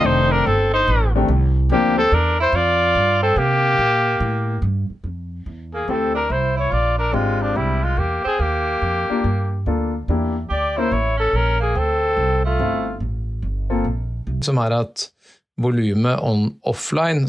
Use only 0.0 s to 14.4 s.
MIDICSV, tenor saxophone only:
0, 0, Header, 1, 2, 480
1, 0, Start_track
1, 0, Key_signature, -1, "major"
1, 0, Tempo, 418702
1, 39, Time_signature, 4, 2, 24, 8
1, 16529, End_track
2, 0, Start_track
2, 0, Title_t, "Tenor saxophone"
2, 0, Program_c, 0, 66
2, 47, Note_on_c, 0, 63, 79
2, 368, Note_on_c, 0, 62, 75
2, 385, Note_off_c, 0, 63, 0
2, 532, Note_on_c, 0, 60, 67
2, 549, Note_off_c, 0, 62, 0
2, 833, Note_off_c, 0, 60, 0
2, 840, Note_on_c, 0, 63, 74
2, 1281, Note_off_c, 0, 63, 0
2, 1970, Note_on_c, 0, 58, 67
2, 2249, Note_off_c, 0, 58, 0
2, 2256, Note_on_c, 0, 60, 77
2, 2443, Note_on_c, 0, 62, 81
2, 2460, Note_off_c, 0, 60, 0
2, 2744, Note_off_c, 0, 62, 0
2, 2751, Note_on_c, 0, 64, 79
2, 2921, Note_on_c, 0, 65, 83
2, 2938, Note_off_c, 0, 64, 0
2, 3693, Note_off_c, 0, 65, 0
2, 3700, Note_on_c, 0, 60, 77
2, 3875, Note_on_c, 0, 58, 78
2, 3892, Note_off_c, 0, 60, 0
2, 5309, Note_off_c, 0, 58, 0
2, 6581, Note_on_c, 0, 58, 54
2, 6757, Note_on_c, 0, 60, 50
2, 6774, Note_off_c, 0, 58, 0
2, 7038, Note_off_c, 0, 60, 0
2, 7045, Note_on_c, 0, 62, 60
2, 7214, Note_on_c, 0, 64, 60
2, 7231, Note_off_c, 0, 62, 0
2, 7514, Note_off_c, 0, 64, 0
2, 7520, Note_on_c, 0, 64, 64
2, 7681, Note_on_c, 0, 65, 70
2, 7698, Note_off_c, 0, 64, 0
2, 7996, Note_off_c, 0, 65, 0
2, 8003, Note_on_c, 0, 62, 61
2, 8192, Note_on_c, 0, 56, 54
2, 8209, Note_off_c, 0, 62, 0
2, 8501, Note_on_c, 0, 53, 59
2, 8518, Note_off_c, 0, 56, 0
2, 8668, Note_on_c, 0, 55, 50
2, 8685, Note_off_c, 0, 53, 0
2, 8986, Note_on_c, 0, 56, 61
2, 9003, Note_off_c, 0, 55, 0
2, 9143, Note_on_c, 0, 58, 54
2, 9160, Note_off_c, 0, 56, 0
2, 9442, Note_off_c, 0, 58, 0
2, 9449, Note_on_c, 0, 60, 76
2, 9619, Note_on_c, 0, 58, 64
2, 9636, Note_off_c, 0, 60, 0
2, 11068, Note_off_c, 0, 58, 0
2, 12034, Note_on_c, 0, 67, 65
2, 12345, Note_on_c, 0, 64, 70
2, 12362, Note_off_c, 0, 67, 0
2, 12506, Note_off_c, 0, 64, 0
2, 12506, Note_on_c, 0, 64, 67
2, 12796, Note_off_c, 0, 64, 0
2, 12803, Note_on_c, 0, 61, 68
2, 12986, Note_off_c, 0, 61, 0
2, 12986, Note_on_c, 0, 61, 68
2, 13289, Note_off_c, 0, 61, 0
2, 13295, Note_on_c, 0, 58, 62
2, 13479, Note_on_c, 0, 60, 66
2, 13496, Note_off_c, 0, 58, 0
2, 14256, Note_off_c, 0, 60, 0
2, 14263, Note_on_c, 0, 57, 60
2, 14869, Note_off_c, 0, 57, 0
2, 16529, End_track
0, 0, End_of_file